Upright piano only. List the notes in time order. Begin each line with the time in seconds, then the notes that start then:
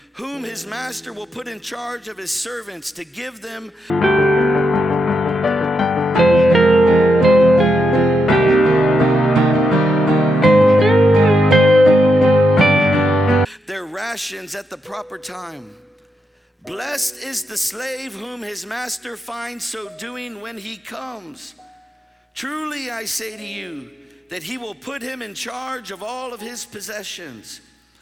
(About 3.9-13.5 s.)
Already playing: G2 B2 D3 B3
4.01 D2
4.18 D3
4.37 B3
4.55 D3
4.73 G2
4.90 D3
5.07 G2
5.26 D3
5.43 B3 D5
5.61 D3
5.79 G2 G5
5.96 D3
6.15 F2
6.50 C4
6.86 G#3
7.21 C4
7.57 F4
7.93 C4
8.28 C2
8.66 D#3
9.00 C3
9.36 D#3
9.71 G3
10.07 D#3
10.42 G#2
10.78 C4
11.14 G#3
11.51 C4
11.86 D#4
12.21 C4
12.57 G2
12.92 D4
13.27 B3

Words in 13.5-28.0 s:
their rations at the proper time? Blessed is the slave whom his master finds so doing when he comes. Truly I say to you that he will put him in charge of all of his possessions.